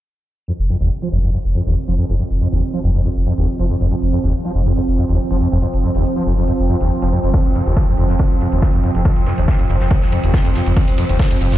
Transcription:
0.48 acid bass F2, ambient pad F3 C4, closed hi-hat
0.59 sub bass F1, closed hi-hat
0.69 acid bass F2
0.81 sub bass F1, acid bass D#2, closed hi-hat
0.91 closed hi-hat
1.02 acid bass F3, closed hi-hat
1.12 sub bass F1, acid bass F2
1.24 sub bass F1, acid bass F2, closed hi-hat
1.34 acid bass F2, closed hi-hat
1.45 sub bass F1, closed hi-hat
1.55 acid bass F2
1.66 sub bass F1, acid bass D#2, closed hi-hat
1.77 closed hi-hat
1.88 sub bass F1, acid bass F3, closed hi-hat
1.98 acid bass F2
2.09 sub bass F1, acid bass F2, closed hi-hat
2.19 acid bass F2, closed hi-hat
2.31 sub bass F1, closed hi-hat
2.41 acid bass F2
2.52 sub bass F1, acid bass D#2, closed hi-hat
2.62 closed hi-hat
2.74 acid bass F3, closed hi-hat
2.84 sub bass F1, acid bass F2
2.95 sub bass F1, acid bass F2, closed hi-hat
3.05 acid bass F2, closed hi-hat
3.16 sub bass F1, closed hi-hat
3.27 acid bass F2
3.38 sub bass F1, acid bass D#2, closed hi-hat
3.48 closed hi-hat
3.59 sub bass F1, acid bass F3, closed hi-hat
3.69 acid bass F2
3.81 sub bass F1, acid bass F2, closed hi-hat
3.91 acid bass F2, closed hi-hat
4.02 sub bass F1, closed hi-hat
4.12 acid bass F2
4.24 sub bass F1, acid bass D#2, closed hi-hat
4.34 closed hi-hat
4.45 acid bass F3, closed hi-hat
4.55 sub bass F1, acid bass F2
4.66 sub bass F1, acid bass F2, closed hi-hat
4.77 acid bass F2, closed hi-hat
4.88 sub bass F1, closed hi-hat
4.98 acid bass F2
5.09 sub bass F1, acid bass D#2, closed hi-hat
5.20 closed hi-hat
5.31 sub bass F1, acid bass F3, closed hi-hat
5.41 acid bass F2
5.52 sub bass F1, acid bass F2, closed hi-hat
5.62 acid bass F2, closed hi-hat
5.74 sub bass F1, closed hi-hat
5.84 acid bass F2
5.95 sub bass F1, acid bass D#2, closed hi-hat
6.05 closed hi-hat
6.16 acid bass F3, closed hi-hat
6.27 sub bass F1, acid bass F2
6.38 sub bass F1, acid bass F2, closed hi-hat
6.48 acid bass F2, closed hi-hat
6.59 sub bass F1, closed hi-hat
6.69 acid bass F2
6.81 sub bass F1, acid bass D#2, closed hi-hat
6.91 closed hi-hat
7.02 sub bass F1, acid bass F3, closed hi-hat
7.12 acid bass F2
7.24 sub bass F1, acid bass F2, closed hi-hat
7.34 acid bass F2, kick, closed hi-hat, ride
7.45 sub bass F1, closed hi-hat
7.55 acid bass F2, open hi-hat, ride
7.66 sub bass F1, acid bass D#2, closed hi-hat, ride
7.76 kick, snare, closed hi-hat, open hi-hat
7.88 acid bass F2, closed hi-hat
7.97 sub bass F1, acid bass F2, open hi-hat, ride
8.09 sub bass F1, acid bass F2, snare, closed hi-hat
8.19 acid bass F2, kick, closed hi-hat, ride
8.31 sub bass F1, closed hi-hat
8.41 acid bass F2, open hi-hat, ride
8.52 sub bass F1, acid bass D#2, closed hi-hat
8.62 kick, snare, closed hi-hat, ride
8.74 sub bass F1, acid bass F2, closed hi-hat
8.83 acid bass F2, open hi-hat, ride
8.95 sub bass F1, acid bass F2, closed hi-hat
9.05 acid bass F2, kick, closed hi-hat, ride
9.16 sub bass F1, closed hi-hat, ride
9.26 acid bass F2, snare, open hi-hat, ride
9.38 sub bass F1, acid bass D#2, closed hi-hat
9.48 kick, snare, closed hi-hat, ride
9.59 acid bass F2, closed hi-hat
9.69 sub bass F1, acid bass F2, open hi-hat, ride
9.80 sub bass F1, acid bass F2, snare, closed hi-hat
9.90 acid bass F2, kick, closed hi-hat, ride
10.02 sub bass F1, snare, closed hi-hat
10.12 acid bass F2, open hi-hat, ride
10.23 sub bass F1, acid bass D#2, closed hi-hat
10.34 kick, snare, closed hi-hat, ride
10.45 sub bass F1, acid bass F2, closed hi-hat
10.55 acid bass F2, snare, open hi-hat, ride
10.66 sub bass F1, acid bass F2, closed hi-hat
10.77 acid bass F2, kick, closed hi-hat, ride
10.88 sub bass F1, closed hi-hat
10.98 acid bass F2, open hi-hat, ride
11.09 sub bass F1, acid bass D#2, closed hi-hat, ride
11.19 kick, snare, closed hi-hat, open hi-hat
11.31 acid bass F2, closed hi-hat
11.41 sub bass F1, acid bass F2, open hi-hat, ride
11.52 sub bass F1, acid bass F2, snare, closed hi-hat

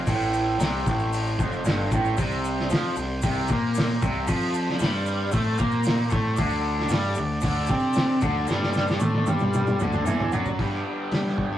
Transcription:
Already playing: transistor combo organ C4 C5
0.06 picked electric bass A1, overdriven electric guitar A2, transistor combo organ G4, kick, open hi-hat, shaker
0.20 shaker
0.33 shaker
0.59 picked electric bass C2, overdriven electric guitar C3, snare, open hi-hat, shaker
0.86 picked electric bass A1, overdriven electric guitar A2, kick, shaker
0.99 shaker
1.13 open hi-hat, shaker
1.27 shaker
1.39 picked electric bass F1, overdriven electric guitar F2, kick, shaker
1.52 shaker
1.64 picked electric bass G1, overdriven electric guitar G2, snare, open hi-hat, shaker
1.91 picked electric bass A1, overdriven electric guitar A2, kick, shaker
2.05 shaker
2.17 picked electric bass C2, overdriven electric guitar C3, kick, open hi-hat, shaker
2.31 shaker
2.45 shaker
2.60 snare
2.70 picked electric bass F2, overdriven electric guitar F3, snare, open hi-hat, shaker
2.96 picked electric bass C2, overdriven electric guitar C3, shaker
3.22 picked electric bass C2, overdriven electric guitar C3, kick, open hi-hat, shaker
3.48 picked electric bass A#2, overdriven electric guitar A#3, kick, shaker
3.74 snare, open hi-hat, shaker
4.02 picked electric bass C2, overdriven electric guitar C3, kick, shaker
4.27 picked electric bass F2, overdriven electric guitar F3, kick, open hi-hat, shaker
4.41 shaker
4.54 shaker
4.69 snare
4.79 picked electric bass G2, overdriven electric guitar G3, snare, open hi-hat, shaker
5.06 shaker
5.32 picked electric bass A2, overdriven electric guitar A3, kick, open hi-hat, shaker
5.58 picked electric bass A#2, overdriven electric guitar A#3, kick, shaker
5.71 shaker
5.83 snare, open hi-hat, shaker
6.10 picked electric bass A2, overdriven electric guitar A3, kick, shaker
6.36 picked electric bass D2, overdriven electric guitar D3, transistor combo organ D4 A4 D5, kick, open hi-hat, shaker
6.50 shaker
6.79 snare
6.89 picked electric bass G2, overdriven electric guitar G3, snare, open hi-hat, shaker
7.15 picked electric bass D2, overdriven electric guitar D3, shaker
7.41 picked electric bass D2, overdriven electric guitar D3, kick, open hi-hat, shaker
7.66 picked electric bass C3, overdriven electric guitar C4, kick, shaker
7.80 shaker
7.93 snare, open hi-hat, shaker
8.21 picked electric bass D2, overdriven electric guitar D3, kick, shaker
8.47 picked electric bass G2, overdriven electric guitar G3, transistor combo organ C5, snare, shaker
8.63 snare
8.73 snare, shaker
8.87 snare, shaker
9.00 picked electric bass A2, overdriven electric guitar A3, high tom, shaker
9.15 high tom
9.26 picked electric bass G2, overdriven electric guitar G3, high tom, shaker
9.39 mid tom, shaker
9.53 mid tom, shaker
9.67 mid tom, shaker
9.79 picked electric bass D2, overdriven electric guitar D3, mid tom, shaker
9.93 mid tom, shaker
10.05 picked electric bass E2, overdriven electric guitar E3, mid tom, shaker
10.20 floor tom
10.32 picked electric bass F#2, overdriven electric guitar F#3, floor tom, shaker
10.45 floor tom, shaker
10.59 overdriven electric guitar G2 D3 G3 B3 D4 G4, picked electric bass G2, transistor combo organ G4 B4 D5, kick, open hi-hat
11.12 picked electric bass G3, snare, open hi-hat
11.27 snare
11.38 kick
11.51 picked electric bass G2

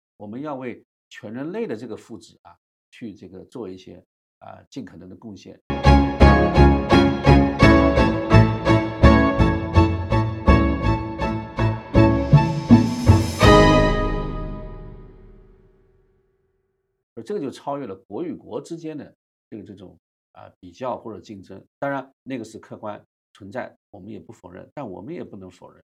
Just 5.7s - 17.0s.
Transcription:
5.85 double bass section C#2, cello section C#3, viola section F4, violin section C#5 G#5
6.20 double bass section C#2, trombone section G#2 F3, cello section C#3, french horn section G#3 G#4, viola section F4, violin section C#5 G#5, trumpet section C#5, taiko
6.55 double bass section C#2, cello section C#3, viola section F4, violin section C#5 G#5, taiko low
6.90 double bass section C#2, cello section C#3, viola section F4, violin section C#5 G#5, taiko low
7.25 double bass section C#2, cello section C#3, viola section F4, violin section C#5 G#5
7.61 double bass section A1, trombone section A2 E3, cello section A2, french horn section C#4 E4, viola section E4, violin section C#5 A5, trumpet section C#5, taiko
7.97 double bass section A1, cello section A2, viola section E4, violin section C#5 A5
8.31 double bass section A1, cello section A2, viola section E4, violin section C#5 A5
8.66 double bass section A1, cello section A2, viola section E4, violin section C#5 A5
9.02 double bass section A1, cello section A2, trombone section A2 E3, french horn section C#4 E4, viola section E4, violin section C#5 A5, trumpet section C#5, taiko
9.39 double bass section A1, cello section A2, viola section E4, violin section C#5 A5, taiko low
9.74 double bass section A1, cello section A2, viola section E4, violin section C#5 A5, taiko low
10.11 double bass section A1, cello section A2, viola section E4, violin section C#5 A5
10.45 double bass section A1, trombone section A2 E3, french horn section C#4 E4, viola section E4, violin section C#5 A5, trumpet section C#5, taiko, cymbal swell
10.49 cello section A2
10.83 double bass section A1, cello section A2, viola section E4, violin section C#5 A5
11.20 double bass section A1, cello section A2, viola section E4, violin section C#5 A5
11.57 double bass section A1, cello section A2, viola section E4, violin section C#5 A5, taiko rim
11.93 double bass section A1, trombone section A2 E3, cello section A2, french horn section C#4 E4, viola section E4, trumpet section C#5, violin section C#5 A5, taiko
12.31 double bass section A1, cello section A2, viola section E4, violin section C#5 A5, taiko mid
12.69 double bass section A1, cello section A2, viola section E4, violin section C#5 A5, taiko high
13.06 double bass section A1, cello section A2, viola section E4, violin section C#5, taiko low
13.10 violin section A5
13.43 double bass section G#1, timpani G#2, cello section G#2, trombone section D#3 G#3, french horn section B3 D#4, viola section G#4, violin section D#5, trumpet section D#5, impact
13.47 violin section B5

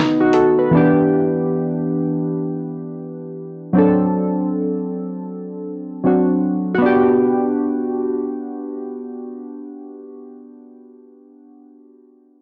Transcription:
Already playing: synth keys D#3 A3 B3 D#4
0.20 synth keys D#4 F#4
0.33 synth keys F#4 A4, closed hi-hat
0.59 synth keys B4
0.71 synth keys E3 B3 D4
0.77 synth keys G4
3.73 synth keys F#3 C4 D4
3.78 synth keys A4
6.04 synth keys F#3 C4 D4 F#4
6.74 synth keys B3 F#4
6.82 synth keys D4 G4

